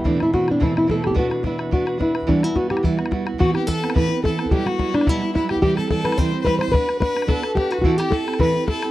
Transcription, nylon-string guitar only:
X:1
M:4/4
L:1/8
Q:"Swing" 1/4=215
K:Ador
V:1 name="Nylon-string guitar"
D E F D E E A G | F2 E2 F2 E2 | D E F G E3 z | F z A2 B2 A2 |
G F2 D E2 E G | G A A B c2 B c | B2 B2 A2 G F | F G A2 B2 A2 |]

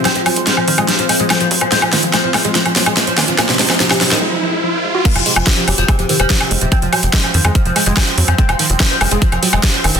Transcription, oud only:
X:1
M:4/4
L:1/16
Q:1/4=144
K:Fm
V:1 name="Oud" clef=bass
C F, F, z F, F, F, A, F, F, F, A, F, F, z F, | C F, F, z F, F, F, A, F, F, F, A, F, F, z F, | B, C, C, z C, C, C, E, z8 | B, C, C, z C, C, C, F, C, C, C, F, C, C, z C, |
C F, F, z F, F, F, A, F, F, F, A, F, F, z F, | C F, F, z F, F, F, A, F, F, F, A, z F, z F, |]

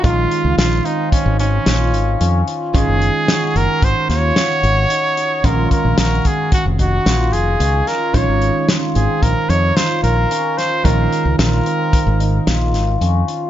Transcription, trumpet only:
X:1
M:5/4
L:1/8
Q:1/4=111
K:Bbm
V:1 name="Trumpet"
F2 F E D D4 z | A3 B c d4- d | B B B A G G2 A2 B | d2 z A B d c B2 c |
B2 B4 z4 |]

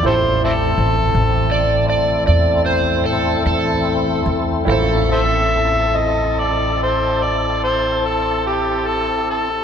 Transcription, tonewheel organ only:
X:1
M:12/8
L:1/8
Q:3/8=48
K:Am
V:1 name="Tonewheel organ"
[F,_B,^C] [A,=CE]8- [A,CE]3 | [F,_B,^C] [=CEA]8- [CEA]3 |]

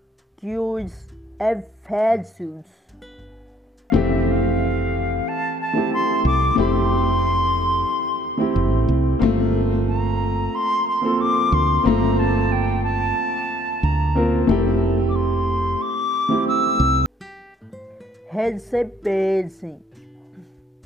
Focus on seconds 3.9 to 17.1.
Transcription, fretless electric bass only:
X:1
M:4/4
L:1/16
Q:1/4=91
K:F
V:1 name="Fretless electric bass" clef=bass
F,,,8 z6 C,,2 | F,,,8 z4 F,,, A,,, C,,2 | G,,,8 z6 D,,2 | G,,,8 z4 D,,4 |
F,,,8 z6 C,,2 |]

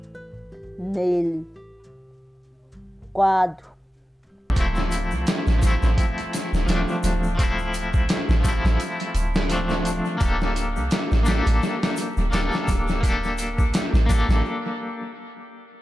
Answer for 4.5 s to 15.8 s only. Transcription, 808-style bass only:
X:1
M:4/4
L:1/16
Q:"Swing 16ths" 1/4=85
K:Dm
V:1 name="808-style bass" clef=bass
D,,,3 C,, z A,,,2 A,,, z3 D,,, D,,, z D,,,2- | D,,,3 C,, z A,,,2 A,,, z2 D,,,4- D,,, z | D,,,3 C,, z A,,,2 A,,, z3 D,,, D,,, z D,,,2- | D,,,3 C,, z A,,,2 A,,, z8 |]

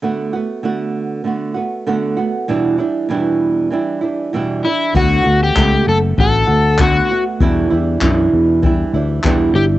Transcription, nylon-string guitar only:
X:1
M:4/4
L:1/8
Q:1/4=98
K:D
V:1 name="Nylon-string guitar"
[D,A,B,F] [A,B,F] [D,A,B,F]2 [D,A,B,F] [A,B,F] [D,A,B,F] [A,B,F] | [E,,B,,E,G,DE] [E,G,DE] [E,,B,,E,G,DE]2 [E,G,DE] [E,G,DE] [E,,B,,E,G,DE] [E,G,DE] | [D,A,B,F] [A,B,F] [A,B,]2 [D,A,B,F] [A,B,F] [D,A,B,F] [A,B,F] | [E,,B,,E,G,DE] [E,G,DE] [E,,B,,E,DE]2 [E,G,DE] [E,G,DE] [E,,B,,E,G,DE] [E,G,DE] |]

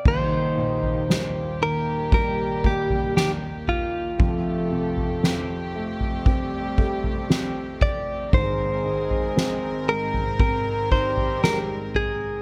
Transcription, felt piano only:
X:1
M:4/4
L:1/8
Q:1/4=58
K:Eb
V:1 name="Felt piano" clef=bass
[E,,,E,,] B,, G, E, G, B, E,2 | [F,,,F,,] C, C =A, C A, C2 | [A,,,A,,] E, C A, C E A,2 |]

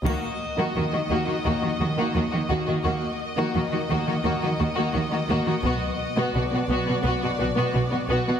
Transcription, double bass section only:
X:1
M:4/4
L:1/16
Q:1/4=86
K:Ebm
V:1 name="Double bass section" clef=bass
E,, z3 E,, z E,, z E,, z E,, z E,, z E,, z | E,, z3 E,, z E,, z E,, z E,, z E,, z E,, z | =B,,, z3 B,,, z B,,, z B,,, z B,,, z B,,, z B,,, z |]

